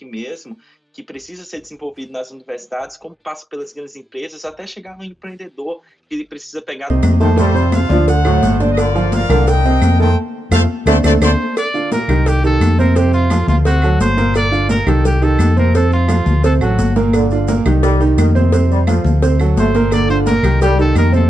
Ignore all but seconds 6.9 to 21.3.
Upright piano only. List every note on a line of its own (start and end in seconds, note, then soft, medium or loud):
6.90 7.14 C3 medium
6.90 7.14 C4 medium
6.90 7.14 D#5 medium
7.20 7.35 A3 medium
7.20 7.35 A4 medium
7.20 7.35 A5 medium
7.36 7.51 A2 medium
7.36 7.51 A3 medium
7.36 7.52 A4 medium
7.54 7.83 C3 medium
7.54 7.83 C4 medium
7.54 7.84 C5 medium
7.89 8.18 D3 medium
7.89 8.18 D4 medium
7.89 8.18 D5 medium
8.25 8.54 A2 loud
8.25 8.54 A3 loud
8.25 8.54 A4 medium
8.60 8.88 D3 medium
8.60 8.89 D4 medium
8.60 8.89 D5 medium
8.95 9.24 F3 medium
8.95 9.24 F4 medium
8.95 9.24 F5 medium
9.29 9.58 A#2 loud
9.29 9.58 A#3 loud
9.29 9.58 A#4 loud
9.65 9.93 C3 loud
9.65 9.94 C4 medium
9.65 9.94 D#5 medium
10.00 10.14 A3 medium
10.00 10.14 A4 medium
10.00 10.14 A5 medium
10.52 10.63 A3 medium
10.52 10.63 C4 medium
10.52 10.63 F4 loud
10.87 10.98 A3 loud
10.87 10.98 C4 loud
10.87 10.98 D4 loud
11.04 11.15 A3 loud
11.04 11.15 C4 loud
11.04 11.15 D4 loud
11.21 11.33 A3 medium
11.21 11.33 C4 loud
11.21 11.33 D4 loud
11.74 11.88 D3 medium
11.74 11.88 D4 medium
11.74 11.89 F4 medium
11.92 12.06 A#2 medium
11.92 12.06 A#3 medium
11.92 12.06 A#4 medium
12.09 12.37 D#3 medium
12.09 12.38 D#4 medium
12.09 12.38 G4 medium
12.44 12.72 D#3 medium
12.44 12.72 D#4 medium
12.44 12.73 G4 medium
12.78 12.93 C3 loud
12.78 12.93 C4 medium
12.78 12.93 C5 loud
12.96 13.24 C3 medium
12.96 13.25 C4 medium
12.96 13.25 C5 medium
13.31 13.59 F3 medium
13.31 13.60 F4 medium
13.31 13.60 A4 medium
13.65 13.80 C3 medium
13.65 13.80 C4 medium
13.65 13.80 C5 medium
13.83 14.11 F#3 medium
13.83 14.11 F#4 medium
13.83 14.12 A4 medium
14.17 14.46 A#2 loud
14.17 14.46 A#3 loud
14.17 14.46 A#4 loud
14.52 14.66 D3 medium
14.52 14.66 D4 medium
14.52 14.67 F4 medium
14.69 14.83 A#2 medium
14.69 14.84 A#3 medium
14.69 14.84 A#4 medium
14.87 15.16 D#3 medium
14.87 15.15 D#4 medium
14.87 15.16 G4 medium
15.21 15.50 D#3 medium
15.21 15.51 D#4 medium
15.21 15.51 G4 medium
15.56 15.71 C3 loud
15.56 15.71 C4 medium
15.56 15.71 C5 medium
15.74 16.03 C3 medium
15.74 16.03 C4 medium
15.74 16.03 C5 medium
16.08 16.37 F3 medium
16.08 16.37 F4 medium
16.08 16.37 A4 medium
16.43 16.58 C3 medium
16.43 16.58 C4 medium
16.43 16.58 C5 medium
16.61 16.90 F#3 medium
16.61 16.90 F#4 medium
16.61 16.90 A4 medium
16.96 17.25 A#2 loud
16.96 17.25 A#3 medium
16.96 17.25 A#4 medium
17.32 17.46 D3 medium
17.32 17.46 D4 medium
17.32 17.46 F4 medium
17.48 17.62 A#2 medium
17.48 17.63 A#3 medium
17.48 17.63 A#4 medium
17.66 17.94 D#3 medium
17.66 17.94 D#4 medium
17.66 17.94 G4 medium
18.00 18.29 D#3 medium
18.00 18.29 D#4 medium
18.00 18.29 G4 medium
18.35 18.49 C3 loud
18.35 18.50 C4 medium
18.35 18.50 C5 medium
18.53 18.81 C3 medium
18.53 18.81 C4 medium
18.53 18.82 C5 medium
18.87 19.16 F3 medium
18.87 19.16 F4 medium
18.87 19.16 A4 medium
19.22 19.37 C3 medium
19.22 19.37 C4 loud
19.22 19.37 C5 medium
19.40 19.69 F#3 medium
19.40 19.69 F#4 medium
19.40 19.69 A4 medium
19.75 20.03 A#2 loud
19.75 20.04 A#3 loud
19.75 20.04 A#4 loud
20.09 20.23 D3 medium
20.09 20.24 D4 medium
20.09 20.24 F4 medium
20.26 20.41 A#2 medium
20.26 20.41 A#3 medium
20.26 20.41 A#4 medium
20.43 20.72 D#3 medium
20.43 20.72 D#4 medium
20.43 20.73 G4 medium
20.79 21.07 D#3 medium
20.79 21.07 D#4 medium
20.79 21.07 G4 medium
21.12 21.27 C3 loud
21.12 21.27 C4 medium
21.12 21.27 C5 medium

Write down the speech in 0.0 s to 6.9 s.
mesmo, que precisa ser desenvolvido nas universidades, como passa pelas grandes empresas, até chegar no empreendedor, que ele precisa pegar